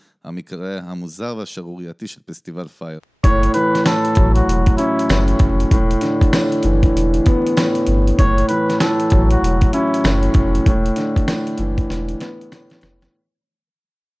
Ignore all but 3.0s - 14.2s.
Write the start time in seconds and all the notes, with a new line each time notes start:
3.24 F#1 A2 C#5, kick, closed hi-hat
3.43 closed hi-hat
3.54 E3 B4, closed hi-hat
3.75 snare, closed hi-hat
3.86 A2 A4, snare, closed hi-hat, tambourine
4.05 closed hi-hat
4.15 A1 F#3, kick, closed hi-hat
4.35 F#4, closed hi-hat
4.48 E1, closed hi-hat
4.66 kick, closed hi-hat
4.77 C#4 E4, closed hi-hat
4.99 closed hi-hat
5.09 F#1 A2, snare, closed hi-hat, tambourine
5.28 closed hi-hat
5.39 F1, kick, closed hi-hat
5.60 closed hi-hat
5.71 E1 A2, kick, closed hi-hat
5.91 closed hi-hat
6.01 D3, snare, closed hi-hat
6.21 kick, closed hi-hat
6.32 A2, snare, closed hi-hat, tambourine
6.52 closed hi-hat
6.63 F#1 E3, closed hi-hat
6.83 kick, closed hi-hat
6.95 E1, closed hi-hat
7.14 closed hi-hat
7.26 B3, kick, closed hi-hat
7.46 closed hi-hat
7.57 A2, snare, closed hi-hat, tambourine
7.75 closed hi-hat
7.87 G1, closed hi-hat
8.07 closed hi-hat
8.19 F#1 A2 C#5, kick, closed hi-hat
8.38 closed hi-hat
8.48 E3 B4, closed hi-hat
8.70 snare, closed hi-hat
8.80 A2 A4, snare, closed hi-hat, tambourine
9.00 closed hi-hat
9.10 A1 F#3, kick, closed hi-hat
9.30 F#4, closed hi-hat
9.42 E1, closed hi-hat
9.61 kick, closed hi-hat
9.73 C#4 E4, closed hi-hat
9.94 closed hi-hat
10.04 F#1 A2, snare, closed hi-hat, tambourine
10.23 closed hi-hat
10.34 F1, kick, closed hi-hat
10.55 closed hi-hat
10.66 E1 A2, kick, closed hi-hat
10.86 closed hi-hat
10.96 D3, snare, closed hi-hat
11.16 kick, closed hi-hat
11.27 A2, snare, closed hi-hat, tambourine
11.47 closed hi-hat
11.58 F#1 E3, closed hi-hat
11.78 kick, closed hi-hat
11.90 E1, snare, closed hi-hat
12.09 closed hi-hat
12.20 B3, snare, closed hi-hat
12.41 closed hi-hat
12.52 A2, snare, closed hi-hat, tambourine
12.70 snare, closed hi-hat
12.81 F1, snare, closed hi-hat
13.02 snare, closed hi-hat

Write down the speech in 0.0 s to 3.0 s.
המקרה המוזר והשערורייתי של פסטיבל פייר.